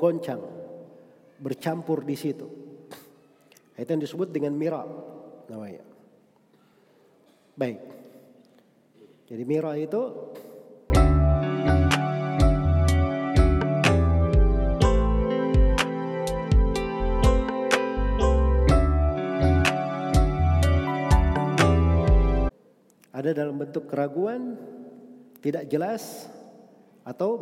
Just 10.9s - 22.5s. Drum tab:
HH |x---x-x-x-x-x---|x---x-x-x-x-x---|x---x-x-x-x-x---|
CP |----x-------x---|----x-------x---|----x-------x---|
SD |---r-------r----|-----------r----|-----------r----|
BD |o-----o---o---o-|o--o---o--o-----|o-----o---o---o-|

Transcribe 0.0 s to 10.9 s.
goncang bercampur di situ. Itu yang disebut dengan mira namanya. Baik. Jadi mira itu